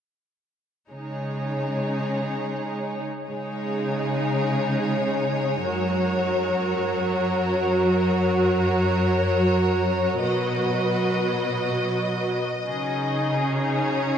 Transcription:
0, 0, Header, 1, 4, 480
1, 0, Start_track
1, 0, Tempo, 796813
1, 545, Time_signature, 3, 2, 24, 8
1, 2940, Tempo, 765306
1, 6300, Tempo, 809717
1, 8635, End_track
2, 0, Start_track
2, 0, Title_t, "Violin section"
2, 0, Program_c, 0, 48
2, 543, Note_on_c, 0, 68, 32
2, 543, Note_on_c, 0, 73, 36
2, 1835, Note_off_c, 0, 68, 0
2, 1835, Note_off_c, 0, 73, 0
2, 1979, Note_on_c, 0, 73, 40
2, 1982, Note_on_c, 0, 68, 39
2, 3401, Note_off_c, 0, 68, 0
2, 3424, Note_on_c, 0, 70, 42
2, 4836, Note_off_c, 0, 73, 0
2, 4863, Note_on_c, 0, 73, 50
2, 6272, Note_off_c, 0, 70, 0
2, 6273, Note_off_c, 0, 73, 0
2, 6299, Note_on_c, 0, 75, 36
2, 6300, Note_on_c, 0, 71, 35
2, 7619, Note_off_c, 0, 71, 0
2, 7742, Note_on_c, 0, 68, 40
2, 8227, Note_on_c, 0, 73, 48
2, 8228, Note_off_c, 0, 75, 0
2, 8635, Note_off_c, 0, 68, 0
2, 8635, Note_off_c, 0, 73, 0
2, 8635, End_track
3, 0, Start_track
3, 0, Title_t, "Viola section"
3, 0, Program_c, 1, 48
3, 541, Note_on_c, 1, 56, 36
3, 542, Note_on_c, 1, 63, 34
3, 1834, Note_off_c, 1, 56, 0
3, 1835, Note_off_c, 1, 63, 0
3, 1981, Note_on_c, 1, 56, 37
3, 1982, Note_on_c, 1, 63, 39
3, 3401, Note_off_c, 1, 56, 0
3, 3402, Note_off_c, 1, 63, 0
3, 3423, Note_on_c, 1, 66, 44
3, 3424, Note_on_c, 1, 54, 48
3, 6272, Note_off_c, 1, 66, 0
3, 6295, Note_off_c, 1, 54, 0
3, 6302, Note_on_c, 1, 54, 35
3, 6302, Note_on_c, 1, 66, 34
3, 7596, Note_off_c, 1, 54, 0
3, 7596, Note_off_c, 1, 66, 0
3, 7741, Note_on_c, 1, 61, 41
3, 7741, Note_on_c, 1, 63, 37
3, 8635, Note_off_c, 1, 61, 0
3, 8635, Note_off_c, 1, 63, 0
3, 8635, End_track
4, 0, Start_track
4, 0, Title_t, "Cello section"
4, 0, Program_c, 2, 48
4, 544, Note_on_c, 2, 49, 36
4, 1836, Note_off_c, 2, 49, 0
4, 1982, Note_on_c, 2, 49, 41
4, 3401, Note_off_c, 2, 49, 0
4, 3424, Note_on_c, 2, 42, 53
4, 6272, Note_off_c, 2, 42, 0
4, 6299, Note_on_c, 2, 47, 42
4, 7618, Note_off_c, 2, 47, 0
4, 7736, Note_on_c, 2, 49, 45
4, 8635, Note_off_c, 2, 49, 0
4, 8635, End_track
0, 0, End_of_file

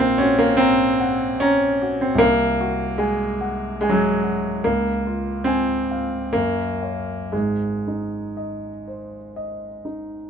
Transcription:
0, 0, Header, 1, 2, 480
1, 0, Start_track
1, 0, Tempo, 792602
1, 1337, Time_signature, 3, 2, 24, 8
1, 1815, Tempo, 825309
1, 3255, Tempo, 879765
1, 3735, Tempo, 1008403
1, 4695, Tempo, 981997
1, 5636, End_track
2, 0, Start_track
2, 0, Title_t, "Grand piano"
2, 0, Program_c, 0, 0
2, 0, Note_on_c, 0, 34, 73
2, 0, Note_on_c, 0, 60, 112
2, 7, Control_c, 0, 64, 127
2, 110, Note_on_c, 0, 61, 115
2, 122, Note_off_c, 0, 60, 0
2, 126, Note_on_c, 0, 66, 63
2, 233, Note_on_c, 0, 58, 105
2, 237, Note_off_c, 0, 61, 0
2, 344, Note_on_c, 0, 60, 121
2, 360, Note_off_c, 0, 58, 0
2, 363, Note_on_c, 0, 82, 71
2, 510, Note_off_c, 0, 66, 0
2, 606, Note_on_c, 0, 78, 70
2, 753, Note_off_c, 0, 82, 0
2, 842, Note_off_c, 0, 60, 0
2, 849, Note_on_c, 0, 61, 123
2, 860, Note_on_c, 0, 82, 74
2, 998, Note_off_c, 0, 78, 0
2, 1102, Note_on_c, 0, 66, 61
2, 1215, Note_off_c, 0, 61, 0
2, 1219, Note_on_c, 0, 60, 91
2, 1245, Note_off_c, 0, 82, 0
2, 1290, Note_off_c, 0, 34, 0
2, 1301, Note_on_c, 0, 36, 74
2, 1323, Note_on_c, 0, 58, 120
2, 1337, Note_off_c, 0, 60, 0
2, 1339, Note_off_c, 0, 66, 0
2, 1348, Control_c, 0, 64, 0
2, 1428, Control_c, 0, 64, 127
2, 1579, Note_on_c, 0, 66, 62
2, 1803, Note_on_c, 0, 56, 96
2, 1808, Note_off_c, 0, 58, 0
2, 1815, Note_on_c, 0, 80, 65
2, 1957, Note_off_c, 0, 66, 0
2, 2054, Note_on_c, 0, 78, 63
2, 2192, Note_off_c, 0, 80, 0
2, 2278, Note_off_c, 0, 56, 0
2, 2287, Note_on_c, 0, 56, 106
2, 2301, Note_on_c, 0, 80, 66
2, 2328, Note_off_c, 0, 56, 0
2, 2337, Note_on_c, 0, 54, 96
2, 2360, Note_on_c, 0, 56, 99
2, 2373, Note_off_c, 0, 54, 0
2, 2438, Note_off_c, 0, 78, 0
2, 2534, Note_on_c, 0, 66, 52
2, 2684, Note_off_c, 0, 80, 0
2, 2734, Note_off_c, 0, 36, 0
2, 2770, Note_off_c, 0, 56, 0
2, 2771, Note_on_c, 0, 58, 96
2, 2775, Note_off_c, 0, 66, 0
2, 2783, Note_on_c, 0, 37, 69
2, 2785, Control_c, 0, 64, 0
2, 2892, Control_c, 0, 64, 127
2, 3017, Note_on_c, 0, 65, 54
2, 3238, Note_on_c, 0, 60, 105
2, 3253, Note_on_c, 0, 80, 62
2, 3254, Note_off_c, 0, 58, 0
2, 3396, Note_off_c, 0, 65, 0
2, 3495, Note_on_c, 0, 77, 58
2, 3634, Note_off_c, 0, 80, 0
2, 3718, Note_off_c, 0, 37, 0
2, 3721, Note_on_c, 0, 58, 96
2, 3727, Note_off_c, 0, 60, 0
2, 3735, Note_on_c, 0, 42, 67
2, 3738, Note_off_c, 0, 77, 0
2, 3743, Control_c, 0, 64, 0
2, 3825, Control_c, 0, 64, 127
2, 3960, Note_on_c, 0, 77, 50
2, 3964, Note_on_c, 0, 73, 45
2, 4186, Note_off_c, 0, 77, 0
2, 4188, Note_off_c, 0, 73, 0
2, 4192, Note_off_c, 0, 42, 0
2, 4196, Note_on_c, 0, 56, 82
2, 4200, Note_off_c, 0, 58, 0
2, 4202, Note_on_c, 0, 32, 50
2, 4208, Note_on_c, 0, 44, 57
2, 4216, Control_c, 0, 64, 0
2, 4297, Control_c, 0, 64, 127
2, 4460, Note_on_c, 0, 63, 50
2, 4695, Note_on_c, 0, 75, 53
2, 4844, Note_off_c, 0, 63, 0
2, 4943, Note_on_c, 0, 72, 47
2, 5081, Note_off_c, 0, 75, 0
2, 5181, Note_on_c, 0, 75, 51
2, 5326, Note_off_c, 0, 72, 0
2, 5417, Note_off_c, 0, 56, 0
2, 5418, Note_on_c, 0, 63, 44
2, 5567, Note_off_c, 0, 75, 0
2, 5632, Note_off_c, 0, 32, 0
2, 5635, Note_off_c, 0, 44, 0
2, 5636, Note_off_c, 0, 63, 0
2, 5636, End_track
0, 0, End_of_file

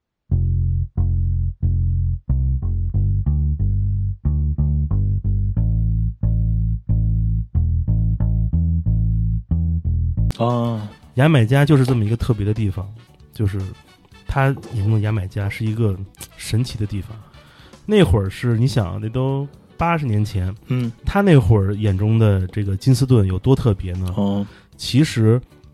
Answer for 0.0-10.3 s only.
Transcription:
0, 0, Header, 1, 2, 480
1, 0, Start_track
1, 0, Tempo, 657174
1, 234, Time_signature, 4, 2, 24, 8
1, 7528, End_track
2, 0, Start_track
2, 0, Title_t, "Fingered electric bass"
2, 0, Program_c, 0, 33
2, 230, Note_on_c, 0, 29, 80
2, 595, Note_off_c, 0, 29, 0
2, 711, Note_on_c, 0, 29, 78
2, 1076, Note_off_c, 0, 29, 0
2, 1187, Note_on_c, 0, 29, 78
2, 1553, Note_off_c, 0, 29, 0
2, 1676, Note_on_c, 0, 36, 82
2, 1856, Note_off_c, 0, 36, 0
2, 1915, Note_on_c, 0, 29, 78
2, 2095, Note_off_c, 0, 29, 0
2, 2148, Note_on_c, 0, 31, 79
2, 2331, Note_off_c, 0, 31, 0
2, 2384, Note_on_c, 0, 38, 80
2, 2569, Note_off_c, 0, 38, 0
2, 2625, Note_on_c, 0, 31, 75
2, 2991, Note_off_c, 0, 31, 0
2, 3106, Note_on_c, 0, 38, 81
2, 3290, Note_off_c, 0, 38, 0
2, 3347, Note_on_c, 0, 38, 79
2, 3531, Note_off_c, 0, 38, 0
2, 3584, Note_on_c, 0, 31, 82
2, 3768, Note_off_c, 0, 31, 0
2, 3829, Note_on_c, 0, 31, 76
2, 4012, Note_off_c, 0, 31, 0
2, 4066, Note_on_c, 0, 33, 88
2, 4432, Note_off_c, 0, 33, 0
2, 4550, Note_on_c, 0, 33, 79
2, 4914, Note_off_c, 0, 33, 0
2, 5033, Note_on_c, 0, 33, 83
2, 5396, Note_off_c, 0, 33, 0
2, 5512, Note_on_c, 0, 28, 84
2, 5694, Note_off_c, 0, 28, 0
2, 5753, Note_on_c, 0, 33, 77
2, 5935, Note_off_c, 0, 33, 0
2, 5990, Note_on_c, 0, 33, 87
2, 6173, Note_off_c, 0, 33, 0
2, 6230, Note_on_c, 0, 40, 77
2, 6412, Note_off_c, 0, 40, 0
2, 6471, Note_on_c, 0, 33, 76
2, 6836, Note_off_c, 0, 33, 0
2, 6947, Note_on_c, 0, 40, 80
2, 7131, Note_off_c, 0, 40, 0
2, 7192, Note_on_c, 0, 28, 78
2, 7374, Note_off_c, 0, 28, 0
2, 7430, Note_on_c, 0, 33, 78
2, 7528, Note_off_c, 0, 33, 0
2, 7528, End_track
0, 0, End_of_file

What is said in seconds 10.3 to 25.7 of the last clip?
啊，牙买加就是这么一个特别的地方，就是他眼中的牙买加是一个神奇的地方。那会儿是你想，那都八十年前，嗯他那会儿眼中的这个金斯顿有多特别呢？哦，其实，